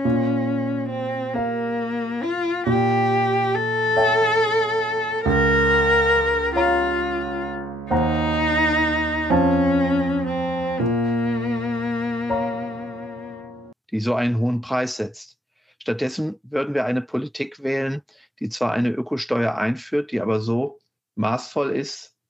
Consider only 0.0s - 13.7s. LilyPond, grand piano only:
\new Staff \with { instrumentName = "Grand piano" } { \time 6/8 \key bes \minor \tempo 4. = 45 bes,4. <bes' f''>4. | bes,4. <des'' fes'' g''>4. | des,4. <des'' f'' bes''>4. | <ees, c'' ges'' bes''>4. <f, c'' f'' a''>4. |
bes,4. <des'' f'' bes''>4. | }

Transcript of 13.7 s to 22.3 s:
die so einen hohen Preis setzt? Stattdessen würden wir eine Politik wählen, die zwar eine Ökosteuer einführt, die aber so maßvoll ist,